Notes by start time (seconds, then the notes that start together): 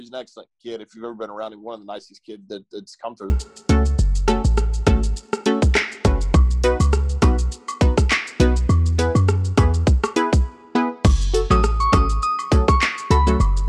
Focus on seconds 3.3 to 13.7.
3.40 shaker
3.56 shaker
3.69 C#2 A3 C#4 F#4 A4, closed hi-hat, shaker
3.85 shaker
3.99 F#1, shaker
4.15 shaker
4.28 A3 C#4 F#4 A4, cross-stick, closed hi-hat, shaker
4.45 A1, shaker
4.57 cross-stick, shaker
4.74 shaker
4.87 G#1 A3 C#4 F#4 A4, kick, cross-stick, closed hi-hat, shaker
5.03 shaker
5.16 shaker
5.33 cross-stick, shaker
5.46 A3 C#4 F#4 A4, closed hi-hat, shaker
5.62 kick, shaker
5.75 cross-stick, clap, shaker
5.92 shaker
6.05 F#1 A3 C#4 F#4 B4, kick, cross-stick, closed hi-hat, shaker
6.21 shaker
6.34 B1, kick, high woodblock, shaker
6.51 shaker
6.63 B3 D#4 F#4 B4, closed hi-hat, cabasa, shaker
6.80 C#2, high woodblock, shaker
6.93 cross-stick, shaker
7.09 shaker
7.22 B1 B3 D#4 F#4 B4, kick, cross-stick, closed hi-hat, cabasa, high woodblock, shaker
7.39 shaker
7.52 shaker
7.68 high woodblock, shaker
7.81 B3 D#4 F#4 B4, kick, closed hi-hat, cabasa, shaker
7.98 kick, cross-stick, shaker
8.11 clap, high woodblock, shaker
8.27 shaker
8.40 B1 B3 D#4 F#4 B4, closed hi-hat, cabasa, shaker
8.56 shaker
8.69 E2, high woodblock, shaker
8.86 shaker
8.98 B3 E4 G#4 B4, closed hi-hat, cabasa, shaker
9.15 F#2, high woodblock, shaker
9.28 cross-stick, shaker
9.45 shaker
9.57 E2 B3 E4 G#4 B4, kick, cross-stick, closed hi-hat, cabasa, high woodblock, shaker
9.74 shaker
9.87 kick, shaker
10.04 cross-stick, high woodblock, shaker
10.16 B3 E4 G#4 B4, closed hi-hat, cabasa, shaker
10.33 kick, shaker
10.75 B3 E4 G#4 B4
11.05 F#1, kick, crash, high woodblock, shaker
11.21 shaker
11.33 F#4 A4, closed hi-hat, cabasa, shaker
11.50 A1 F#3 A3 C#4 F#4 A4 D#6, high woodblock, shaker
11.64 cross-stick, shaker
11.80 C#6, shaker
11.92 G#1 F#3 A3 C#4 F#4 A4 D#6, kick, cross-stick, closed hi-hat, cabasa, high woodblock, shaker
12.09 shaker
12.22 D#6, shaker
12.39 high woodblock, shaker
12.51 F#3 A3 C#4 F#4 A4, kick, closed hi-hat, cabasa, shaker
12.68 C#6, kick, cross-stick, shaker
12.82 clap, high woodblock, shaker
12.98 shaker
13.10 C#2 F#4 A4 B5, closed hi-hat, cabasa, shaker
13.27 F#3 A3 C#4 F#4 A4, shaker
13.40 F#1, high woodblock, shaker
13.57 shaker